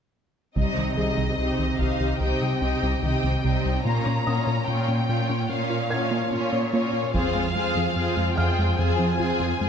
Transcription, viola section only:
0.57 0.97 G3 soft
0.57 0.97 C4 soft
0.98 1.38 G3 soft
0.98 1.38 C4 soft
1.39 1.79 C4 soft
1.39 1.79 G4 soft
1.80 2.20 C4 soft
1.80 2.20 G4 soft
2.21 2.62 C4 soft
2.21 2.61 G4 soft
2.63 3.02 C4 soft
2.63 3.02 G4 soft
3.03 3.43 C4 soft
3.03 3.44 G4 soft
3.44 3.84 G3 soft
3.44 3.85 C4 soft
3.86 4.25 A#3 soft
3.86 4.25 C#4 soft
4.26 4.66 A#3 soft
4.26 4.66 C#4 soft
4.67 5.08 A#3 soft
4.67 5.07 C#4 soft
5.09 5.49 A#3 soft
5.09 5.49 C#4 soft
5.50 5.90 A#3 soft
5.50 5.90 C#4 soft
5.91 6.32 A#3 soft
5.91 6.31 C#4 soft
6.33 6.72 A#3 soft
6.33 6.72 C#4 soft
6.73 7.14 A#3 soft
6.73 7.14 C#4 soft
7.14 7.54 C4 soft
7.14 7.54 F4 soft
7.55 7.95 C4 soft
7.55 7.96 F4 soft
7.97 8.36 C4 soft
7.97 8.36 F4 soft
8.37 8.78 C4 soft
8.37 8.78 F4 soft
8.79 9.18 C4 medium
8.79 9.18 F4 soft
9.19 9.60 C4 soft
9.19 9.60 F4 soft
9.61 9.69 C4 soft
9.61 9.69 F4 soft

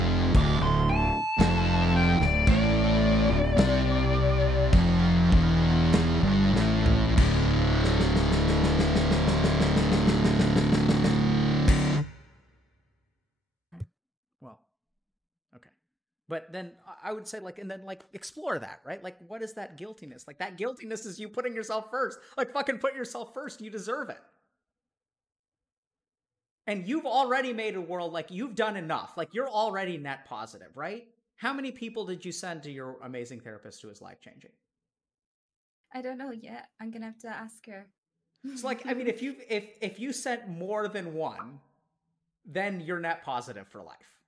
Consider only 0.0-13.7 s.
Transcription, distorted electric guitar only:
0.00 0.33 F2 loud
0.34 0.59 D2 loud
0.60 1.02 D2 medium
1.39 2.18 F2 loud
2.20 2.47 D2 medium
2.48 3.29 A2 loud
3.31 3.56 D2 medium
3.57 4.71 C3 loud
4.73 5.31 F2 loud
5.33 6.22 E2 loud
6.23 6.53 G2 loud
6.54 7.16 A2 loud
7.16 11.92 D2 medium
7.16 11.94 A2 loud
7.16 11.94 D3 loud

